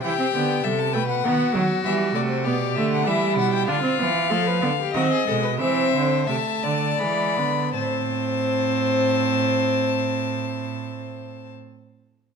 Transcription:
X:1
M:3/4
L:1/16
Q:1/4=90
K:Am
V:1 name="Violin"
g4 e a g ^f4- f | e2 d c d2 e ^f e2 f g | f8 ^d4 | e4 a4 b4 |
a12- | a12 |]
V:2 name="Violin"
G4 A2 B2 ^F4- | ^F4 G4 E4 | F4 A B A G ^F ^G A B | c4 e2 d6 |
c12- | c12 |]
V:3 name="Viola"
E C B,2 G,2 A,2 B,2 ^F,2 | G,2 A,2 B,2 A,2 G,4 | D C B,2 A,2 B,2 ^B,2 ^G,2 | C4 A,4 ^G,2 B,2 |
C12- | C12 |]
V:4 name="Cello" clef=bass
E,2 D,2 C,2 B,,2 ^D,2 D,2 | E,2 C,2 B,,2 D,2 E,2 B,,2 | D,2 E,2 F,2 D,2 ^D,2 B,,2 | E,2 D,2 C,2 D,2 E,2 D,2 |
A,,12- | A,,12 |]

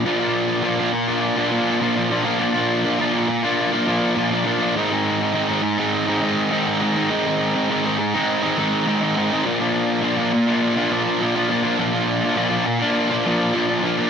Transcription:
X:1
M:4/4
L:1/16
Q:1/4=102
K:Bbmix
V:1 name="Distorted electric guitar"
[B,,F,B,DF] [B,DF]3 [B,,F,B,DF] [B,DF]2 [B,DF]2 [B,DF] [F,B,DF]2 [B,,F,B,DF] [B,DF] [F,B,DF] [B,DF] | [B,,F,B,DF] [B,DF]3 [B,,F,B,DF] [B,DF]2 [B,DF]2 [B,DF] [F,B,DF]2 [B,,F,B,DF] [B,DF] [F,B,DF] [B,DF] | [A,,E,A,CE] [A,CE]3 [A,,E,A,CE] [A,CE]2 [A,CE]2 [A,CE] [E,A,CE]2 [A,,E,A,CE] [A,CE] [E,A,CE] [A,CE] | [A,,E,A,CE] [A,CE]3 [A,,E,A,CE] [A,CE]2 [A,CE]2 [A,CE] [E,A,CE]2 [A,,E,A,CE] [A,CE] [E,A,CE] [A,CE] |
[B,,F,B,DF] [B,DF]3 [B,,F,B,DF] [B,DF]2 [B,DF]2 [B,DF] [F,B,DF]2 [B,,F,B,DF] [B,DF] [F,B,DF] [B,DF] | [B,,F,B,DF] [B,DF]3 [B,,F,B,DF] [B,DF]2 [B,DF]2 [B,DF] [F,B,DF]2 [B,,F,B,DF] [B,DF] [F,B,DF] [B,DF] |]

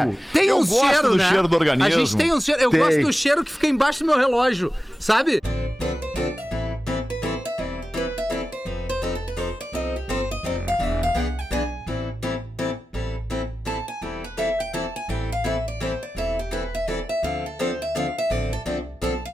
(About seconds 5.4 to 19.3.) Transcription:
X:1
M:3/4
L:1/16
Q:"Swing" 1/4=168
K:Am
V:1 name="Steel-string acoustic guitar"
d4 B2 c2 d2 e2- | e2 z4 B2 c2 e2 | d2 G2 B2 e2 d2 c2 | B2 c2 (3B2 A2 B2 c2 d2 |
_e2 G2 c2 e2 d2 f2 | e2 f2 ^f2 g2 ^g4 | z12 | z8 a2 ^g2 |
g2 B2 e2 g2 a2 ^g2 | g2 f2 e2 d2 c2 d2 | e2 G2 B2 e2 d2 e2 | f2 A2 c2 e2 f2 e2 |
d2 A2 z4 a2 f2 |]
V:2 name="Steel-string acoustic guitar"
[D,F,CDA]2 z2 [D,F,CDA] z3 [D,F,CDA] z3 | [E,G,CEA]2 z2 [E,G,CEA] z3 [E,G,CEA] z3 | [E,G,CEA]2 z2 [E,G,CEA] z3 [E,G,CEA] z3 | [F,C_EA]2 z2 [F,CEA] z3 [F,CEA] z3 |
[F,C_EA]2 z2 [F,CEA] z3 [F,CEA] z3 | [E,B,D^G]2 z2 [E,B,DG] z3 [E,B,DG] z3 | [E,G,CEA]2 z2 [E,G,CEA] z3 [E,G,CEA] z3 | [E,G,CEA]2 z2 [E,G,CEA] z3 [E,G,CEA] z3 |
[E,G,CEA]2 z2 [E,G,CEA] z3 [E,G,CEA] z3 | [E,G,CEA]2 z2 [E,G,CEA] z3 [E,G,CEA] z3 | [E,G,CEA]2 z2 [E,G,CEA] z3 [E,G,CEA] z3 | [D,F,CDA]2 z2 [D,F,CDA] z3 [D,F,CDA] z3 |
[D,F,CDA]2 z2 [D,F,CDA] z3 [D,F,CDA] z3 |]
V:3 name="Upright bass" clef=bass
A,,,4 C,,4 B,,,4 | A,,,12 | E,,,12 | F,,,12 |
C,,4 G,,,4 F,,,4 | E,,,4 C,,4 B,,,4 | A,,,12 | A,,,12 |
E,,,12 | A,,,12 | E,,,12 | D,,12 |
A,,,4 C,,4 B,,,4 |]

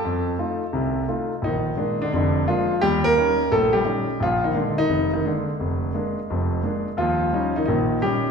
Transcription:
X:1
M:4/4
L:1/8
Q:"Swing" 1/4=173
K:Bb
V:1 name="Grand piano"
[Aa]6 z2 | [E,E]3 [D,D] [D,D]2 [F,F]2 | [G,G] [B,B]3 [A,A] [G,G]3 | [F,F] [E,E] D, [E,E]2 [E,E] D,2- |
D,2 z6 | [F,F]3 [E,E] [E,E]2 G2 |]
V:2 name="Grand piano" clef=bass
F,,2 [A,EF] z [C,,C,]2 [A,EF] z | B,,,2 [_A,B,D] z [F,,,F,,]2 [A,B,D] z | E,,2 [G,_DE] z B,,,2 [G,DE] z | B,,,2 [_A,B,D] z F,,,2 [A,B,D] z |
F,,,2 [_A,B,D] z [F,,,F,,]2 [A,B,D] z | E,,2 [G,_DE] z [B,,,B,,]2 [G,DE] z |]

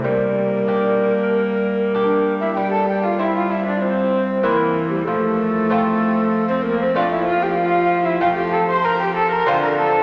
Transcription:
X:1
M:4/4
L:1/16
Q:1/4=96
K:F
V:1 name="Recorder"
B12- B3 e | g a g f e f e d c3 z B3 G | A8- A c B c d e f g | f3 e f g a c' b g a b c' b a2 |]
V:2 name="Viola"
B,12- B,3 E | G A G F E F E D C4 B,3 G, | A,8- A, C B, C D E F G | F3 E F G A c B G A B c B A2 |]
V:3 name="Lute"
z4 [DG]4 z4 [DG]4 | z4 [CE]4 z4 [CE]4 | z4 [A,CF]4 z4 [A,CF]4 | z4 [A,CF]4 z4 [A,CF]4 |]
V:4 name="Lute" clef=bass
G,16 | G,12 E,4 | F,16- | F,12 D,4 |]
V:5 name="Cello" clef=bass
G,16 | G,12 E,4 | F,16- | F,12 D,4 |]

